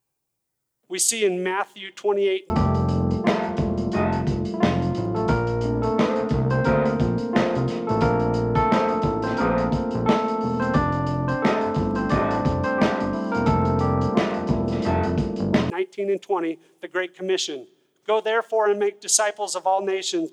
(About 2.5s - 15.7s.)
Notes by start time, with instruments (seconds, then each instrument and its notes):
Already playing: tine electric piano F3 G3 A3 A#3 E4 F4 A4 A#4
2.56 analog synth bass F1, tine electric piano G3 G4, kick, closed hi-hat
2.74 closed hi-hat
2.89 closed hi-hat
3.11 closed hi-hat
3.24 tine electric piano F3 F4, clean electric guitar G4 A4 E5, finger snap, snare
3.43 analog synth bass E1, closed hi-hat
3.57 analog synth bass E1, tine electric piano G3 A3 E4, kick, closed hi-hat
3.77 closed hi-hat
3.92 analog synth bass F1, clean electric guitar G4 A4 E5, closed hi-hat
4.13 closed hi-hat
4.27 analog synth bass F1, kick, closed hi-hat
4.45 closed hi-hat
4.54 tine electric piano E4
4.60 analog synth bass F1, tine electric piano F3 F#3 A3 D#4 F4, finger snap, snare
4.82 closed hi-hat
4.95 analog synth bass A1, closed hi-hat
5.15 tine electric piano A3 A4, closed hi-hat
5.28 analog synth bass A#1, tine electric piano A#3 A#4, kick, closed hi-hat
5.47 closed hi-hat
5.61 tine electric piano A3 C4 D4, closed hi-hat
5.82 tine electric piano A3 A4, closed hi-hat
5.98 clean electric guitar D4 A4 C5, finger snap, snare
6.16 analog synth bass C2, closed hi-hat
6.29 analog synth bass C2, kick, closed hi-hat
6.50 tine electric piano C4 C5, closed hi-hat
6.64 analog synth bass D2, tine electric piano A#3 A#4, clean electric guitar D4 A4 C5, kick, closed hi-hat
6.85 closed hi-hat
7.00 analog synth bass A#1, kick, closed hi-hat
7.18 closed hi-hat
7.33 analog synth bass C2, tine electric piano F3 F4, clean electric guitar D4 A4 C5, finger snap, snare
7.55 analog synth bass C2, closed hi-hat
7.68 snare, closed hi-hat
7.87 analog synth bass A1, tine electric piano A3 A4, closed hi-hat
8.01 analog synth bass A#1, tine electric piano F3 A#3 C4 D4 A#4, kick, closed hi-hat
8.20 closed hi-hat
8.34 closed hi-hat
8.55 tine electric piano A3 A4, kick, closed hi-hat
8.71 clean electric guitar D4 A4 C5, finger snap, snare
8.88 closed hi-hat
8.92 analog synth bass A1
9.02 analog synth bass A1, kick, closed hi-hat
9.22 tine electric piano C4 C5, snare, closed hi-hat
9.37 tine electric piano A#3 A#4, clean electric guitar D4 A4 C5, closed hi-hat
9.41 analog synth bass A#1
9.58 closed hi-hat
9.72 kick, closed hi-hat
9.91 analog synth bass A#1, closed hi-hat
10.06 tine electric piano A3 A4, finger snap, snare
10.28 closed hi-hat
10.41 analog synth bass E1, open hi-hat
10.60 tine electric piano C4 C5, closed hi-hat
10.74 analog synth bass F1, tine electric piano D4 D5, kick, closed hi-hat
10.92 closed hi-hat
11.06 closed hi-hat
11.28 tine electric piano C4 C5, closed hi-hat
11.42 tine electric piano A3 A4, clean electric guitar G4 A4 E5, finger snap, snare
11.61 analog synth bass G1, closed hi-hat
11.74 analog synth bass G1, tine electric piano G3 A3 E4, kick, closed hi-hat
11.95 tine electric piano C4 C5, closed hi-hat
12.09 analog synth bass A1, tine electric piano D4 D5, clean electric guitar G4 A4, kick, closed hi-hat
12.14 clean electric guitar E5
12.30 closed hi-hat
12.45 analog synth bass F1, kick, closed hi-hat
12.63 tine electric piano C4 C5, closed hi-hat
12.78 analog synth bass G1, tine electric piano G3 G4, clean electric guitar G4 A4, finger snap, snare
12.82 clean electric guitar E5
13.00 analog synth bass G1, closed hi-hat
13.13 tine electric piano G3 A3 E4, open hi-hat
13.32 analog synth bass E1, tine electric piano A#3 A#4, closed hi-hat
13.46 analog synth bass F1, tine electric piano A3 A4, kick, closed hi-hat
13.65 closed hi-hat
13.79 tine electric piano G3 G4, closed hi-hat
14.01 closed hi-hat
14.15 tine electric piano F3 F4, clean electric guitar G4 A4, finger snap, snare
14.19 clean electric guitar E5
14.34 analog synth bass E1, closed hi-hat
14.47 analog synth bass E1, tine electric piano G3 A3 E4, kick, closed hi-hat
14.68 snare, closed hi-hat
14.82 analog synth bass F1, clean electric guitar G4 A4, closed hi-hat
14.87 clean electric guitar E5
15.03 analog synth bass F1, closed hi-hat
15.18 kick, closed hi-hat
15.36 analog synth bass G1, closed hi-hat
15.51 analog synth bass F1, tine electric piano F#3 A3 D#4, finger snap, snare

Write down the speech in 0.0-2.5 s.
We see in Matthew 28